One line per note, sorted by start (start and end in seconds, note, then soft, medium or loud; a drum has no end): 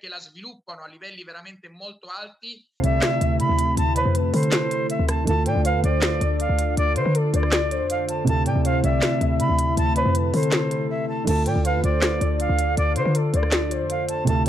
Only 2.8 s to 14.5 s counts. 2.80 3.02 C2 loud
2.80 5.22 C3 medium
2.80 5.23 D3 medium
2.80 5.23 A3 medium
2.80 5.24 A3 medium
2.80 5.24 C4 medium
2.80 5.24 E4 medium
2.80 5.25 A4 medium
2.80 3.19 D5 medium
2.80 3.37 E5 loud
2.80 closed hi-hat medium
3.02 snare loud
3.02 clap loud
3.02 closed hi-hat medium
3.21 3.41 D2 loud
3.21 3.74 E5 loud
3.21 closed hi-hat medium
3.40 3.49 D3 loud
3.40 3.75 B5 medium
3.40 closed hi-hat medium
3.49 3.76 D2 loud
3.59 closed hi-hat medium
3.77 4.04 D2 loud
3.77 3.95 A5 loud
3.77 closed hi-hat medium
3.96 4.14 B4 medium
3.96 4.14 C5 medium
3.96 closed hi-hat medium
4.05 4.32 F2 loud
4.15 4.33 B4 medium
4.15 closed hi-hat medium
4.33 4.97 D3 loud
4.33 5.23 A4 medium
4.33 4.87 C5 medium
4.33 closed hi-hat medium
4.33 open hi-hat medium
4.43 closed hi-hat medium
4.52 snare loud
4.52 clap loud
4.52 closed hi-hat medium
4.71 closed hi-hat medium
4.90 5.07 E5 medium
4.90 closed hi-hat medium
4.99 5.26 D2 loud
5.09 5.26 A5 medium
5.09 cross-stick loud
5.09 closed hi-hat medium
5.24 5.48 D2 loud
5.24 8.22 D3 medium
5.24 11.23 D3 medium
5.24 8.23 A3 medium
5.24 8.24 D4 medium
5.24 8.24 F4 medium
5.24 8.24 A4 medium
5.24 5.45 A5 loud
5.24 closed hi-hat medium
5.30 8.25 A4 medium
5.46 5.55 A2 loud
5.46 5.64 D5 medium
5.46 5.64 G5 medium
5.46 closed hi-hat medium
5.56 5.76 D2 loud
5.65 5.83 B4 medium
5.65 5.82 F5 medium
5.65 closed hi-hat medium
5.74 5.83 E2 loud
5.84 6.20 D2 loud
5.84 6.19 C5 medium
5.84 6.37 D5 medium
5.84 closed hi-hat medium
6.02 snare loud
6.02 clap loud
6.02 closed hi-hat medium
6.21 6.48 D2 loud
6.21 6.74 D5 medium
6.21 closed hi-hat medium
6.40 6.75 F5 medium
6.40 closed hi-hat medium
6.49 6.76 D2 loud
6.59 closed hi-hat medium
6.77 6.98 D2 loud
6.77 6.95 D5 loud
6.77 closed hi-hat medium
6.96 7.05 D3 loud
6.96 7.14 B4 medium
6.96 7.14 C5 medium
6.96 closed hi-hat medium
7.06 7.33 D3 loud
7.15 7.33 A4 medium
7.15 closed hi-hat medium
7.34 7.82 D2 loud
7.34 7.69 D5 medium
7.34 7.87 D5 medium
7.34 closed hi-hat medium
7.43 cross-stick medium
7.52 snare loud
7.52 clap loud
7.52 closed hi-hat medium
7.71 8.24 C5 medium
7.71 closed hi-hat medium
7.81 8.25 F2 loud
7.90 8.08 F5 medium
7.90 closed hi-hat medium
8.09 8.26 A5 medium
8.09 closed hi-hat medium
8.25 8.48 D2 loud
8.25 11.22 C3 medium
8.25 11.23 A3 medium
8.25 11.24 A3 medium
8.25 11.24 C4 medium
8.25 11.24 E4 medium
8.25 8.45 A5 loud
8.25 closed hi-hat medium
8.30 11.25 A4 medium
8.46 8.55 A2 loud
8.46 8.64 D5 medium
8.46 8.64 G5 medium
8.46 closed hi-hat medium
8.56 8.83 D2 loud
8.65 8.83 C5 medium
8.65 8.82 F5 loud
8.65 closed hi-hat medium
8.84 9.02 C2 loud
8.84 9.19 D5 medium
8.84 9.37 E5 loud
8.84 closed hi-hat medium
9.02 snare loud
9.02 clap loud
9.02 closed hi-hat medium
9.21 9.41 D2 loud
9.21 9.74 E5 loud
9.21 closed hi-hat medium
9.40 9.49 D3 loud
9.40 9.75 B5 medium
9.40 closed hi-hat medium
9.49 9.76 D2 loud
9.59 closed hi-hat medium
9.77 10.04 D2 loud
9.77 9.95 A5 loud
9.77 closed hi-hat medium
9.96 10.14 B4 medium
9.96 10.14 C5 medium
9.96 closed hi-hat medium
10.05 10.32 F2 loud
10.15 10.33 B4 medium
10.15 closed hi-hat medium
10.34 10.88 D3 loud
10.34 11.23 A4 medium
10.34 10.87 C5 medium
10.34 closed hi-hat medium
10.34 open hi-hat medium
10.43 closed hi-hat medium
10.52 snare loud
10.52 clap loud
10.52 closed hi-hat medium
10.71 closed hi-hat medium
10.90 11.07 E5 medium
11.09 11.26 A5 medium
11.25 11.48 D2 loud
11.25 14.22 D3 medium
11.25 14.48 D3 medium
11.25 14.23 A3 medium
11.25 14.24 D4 medium
11.25 14.24 F4 medium
11.25 14.24 A4 medium
11.25 11.45 A5 loud
11.25 closed hi-hat medium
11.25 crash loud
11.30 14.25 A4 medium
11.46 11.55 A2 loud
11.46 11.64 D5 medium
11.46 11.64 G5 medium
11.46 closed hi-hat medium
11.56 11.76 D2 loud
11.65 11.83 B4 medium
11.65 11.83 F5 medium
11.65 closed hi-hat medium
11.74 11.83 E2 loud
11.84 12.20 D2 loud
11.84 12.19 C5 medium
11.84 12.37 D5 medium
11.84 closed hi-hat medium
12.02 snare loud
12.02 clap loud
12.02 closed hi-hat medium
12.21 12.48 D2 loud
12.21 12.74 D5 medium
12.21 closed hi-hat medium
12.40 12.75 F5 medium
12.40 closed hi-hat medium
12.49 12.76 D2 loud
12.59 closed hi-hat medium
12.77 12.98 D2 loud
12.77 12.95 D5 loud
12.77 closed hi-hat medium
12.96 13.05 D3 loud
12.96 13.14 B4 medium
12.96 13.14 C5 medium
12.96 closed hi-hat medium
13.06 13.33 D3 loud
13.15 13.33 A4 medium
13.15 closed hi-hat medium
13.34 13.82 D2 loud
13.34 13.69 D5 medium
13.34 13.87 D5 medium
13.34 closed hi-hat medium
13.43 cross-stick medium
13.52 snare loud
13.52 clap loud
13.52 closed hi-hat medium
13.71 14.24 C5 medium
13.71 closed hi-hat medium
13.81 14.25 F2 loud
13.90 14.08 F5 medium
13.90 closed hi-hat medium
14.09 14.26 A5 medium
14.09 closed hi-hat medium
14.25 14.48 D2 loud
14.25 14.48 C3 medium
14.25 14.48 A3 medium
14.25 14.48 C4 medium
14.25 14.48 E4 medium
14.25 14.45 A5 loud
14.25 closed hi-hat medium
14.30 14.48 A4 medium